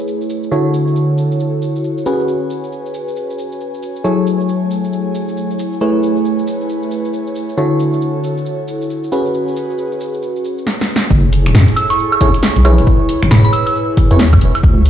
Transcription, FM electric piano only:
Already playing: A3 E4 G#4 B4 C#5
0.52 D3 E4 F#4 A4 C#5
2.06 C#4 F#4 G#4 B4
4.04 F#3 E4 G#4 A4 C#5
5.81 A3 E4 G#4 B4 C#5
7.58 D3 E4 F#4 A4 C#5
9.12 C#4 F#4 G#4 B4
12.21 E4 G#4 A4 C#5
12.65 E4 G#4 B4 C#5
14.11 E4 G#4 B4 C#5

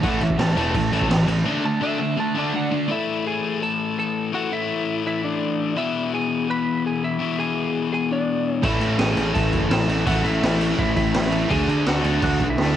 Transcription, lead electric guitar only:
0.04 F#5
0.23 E5
0.40 A5
0.58 A5
1.65 A5
1.83 E5
2.20 A5
2.38 D4 D5 A5
2.56 F#5
2.91 E4 E5
3.27 G#4 G#5
3.63 A4 A5
3.99 A4 A5
4.34 F#4 F#5
4.52 E4 E5
5.07 E4 E5
5.24 D4 D5
5.77 E4 E5
6.14 G#4 G#5
6.50 B4 B5
6.86 G#4 G#5
7.04 E4 E5
7.39 G#4 G#5
7.93 G#4 G#5
8.11 D4 D5
8.51 C#5
8.64 E4 E5
8.99 G#4 G#5
9.34 A4 A5
9.70 A4 A5
10.06 F#4 F#5
10.24 E4 E5
10.79 E4 E5
10.96 E4 E5
11.51 G#4 G#5
11.87 F#4 F#5
12.23 F#4 F#5
12.50 E4 E5

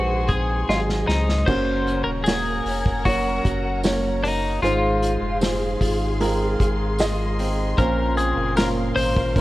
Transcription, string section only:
Already playing: G#4 G#5 C6
1.47 A#4 F#5 A#5
4.64 G#4 F5 C6
7.79 A#4 F5

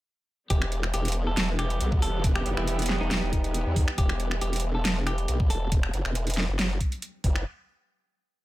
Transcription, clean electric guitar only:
0.50 G4
0.94 G4
1.27 A4
1.59 G4
2.02 A4
2.35 G4
2.57 E4
3.01 D#4
3.98 G4
4.42 G4
4.75 A4
5.07 G4
5.50 A4

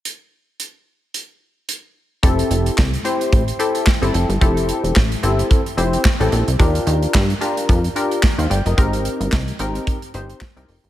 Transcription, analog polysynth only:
2.23 C4 E4 G4 A4
3.05 C4 E4 G4 C5
3.59 C4 E4 G4 A4
4.02 C4 E4 G4 A4
4.41 C4 E4 G4 A4
5.23 C4 E4 G4 A4
5.77 C4 E4 G4 C5
6.20 C4 E4 G4 A4
6.59 D4 F4 G4 A#4
7.41 D4 F4 G4 A#4
7.95 D4 F4 G4 A#4
8.39 C5 F5
8.51 D5 G5
8.66 A#4 D#5
8.77 C4 D#4 G4 A#4
9.59 C4 D#4 G4 A#4
10.14 C4 D#4 G4 C5
10.56 C4 D#4 G4 A#4

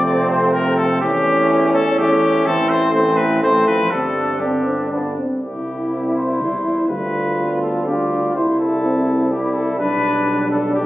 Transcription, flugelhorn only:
Already playing: C4
1.04 C#4
2.00 C#4
2.47 C4
2.95 C4
3.43 C4
3.92 D4
4.42 D4
4.93 D4
5.42 E4
6.90 F4
7.87 F4
8.36 E4
9.33 E4
9.79 D4
10.76 D4

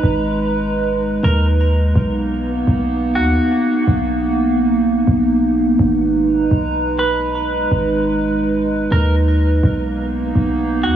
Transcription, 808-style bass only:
0.03 G#1
1.23 D#2
1.95 B1
2.67 B1
3.15 D#2
3.87 B1
5.07 B1
5.79 G#1
6.51 B1
7.71 G#1
8.91 D#2
9.63 B1
10.35 B1
10.83 D#2

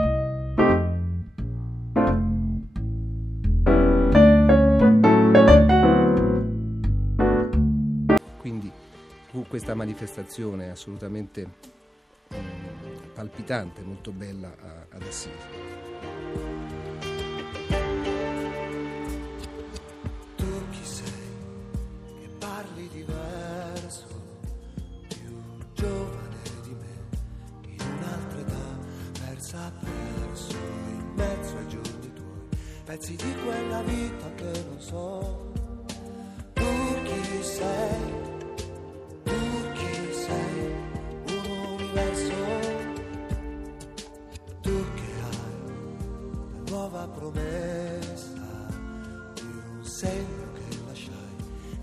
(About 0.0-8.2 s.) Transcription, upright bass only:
0.03 C2
0.57 C3
0.69 F2
1.26 muted upright bass stroke
1.38 A#1
2.07 F1
2.63 muted upright bass stroke
2.76 A1
3.44 E1
4.12 D2
4.79 A2
5.48 D2
6.17 A1
6.84 G1
7.40 muted upright bass stroke
7.53 D2

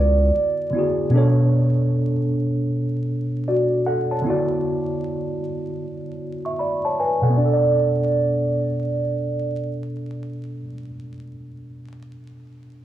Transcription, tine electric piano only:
Already playing: E4 F#4
0.71 D3 B3
0.75 E4 F#4 G#4
1.10 B2 B3
1.14 D4 A4 C#5
3.48 F#4 D5
3.87 A4 F#5
4.11 C#5 A5
4.22 D3 B3
4.26 E4 F#4
4.30 D5
6.45 E5 C#6
6.59 D5 B5
6.85 C#5 A5
6.99 B4 G#5
7.21 B2 A4 F#5
7.29 B3
7.37 D4
7.45 A4
7.53 D5

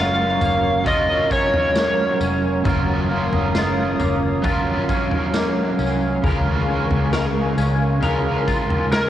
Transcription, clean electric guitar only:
Already playing: F#3 A#3 F4
0.42 A#3
0.86 F4
1.31 C#4
1.76 A#3
2.21 C#4
2.65 F#3 F4
3.10 A#3
3.55 F4
4.00 A#3
4.44 F4
4.89 C#4
5.34 A#3
5.79 C#4
6.24 C#3 A#4
6.68 C#4
7.13 A#4
7.58 C#4
8.03 A#4
8.47 F4
8.92 C#4

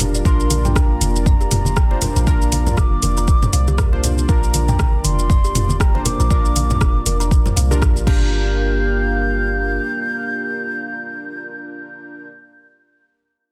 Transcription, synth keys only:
Already playing: D4 F4 A#4
0.25 D4 F4 A#4
1.91 D4 F4 C5
2.27 D4 F4 A#4
3.93 D4 F4 C5
4.29 D4 F4 A#4
5.95 D4 F4 C5
6.31 D4 F4 A#4
7.71 D4 F4 A#4
8.07 D4 F4 A#4

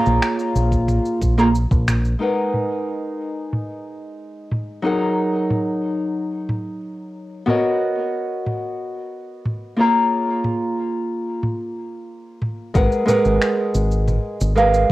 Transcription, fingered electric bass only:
0.07 A#1
0.56 A#1
1.21 A#1
1.71 A#1
12.75 G#1
13.25 G#1
13.74 G#1
14.41 G#1

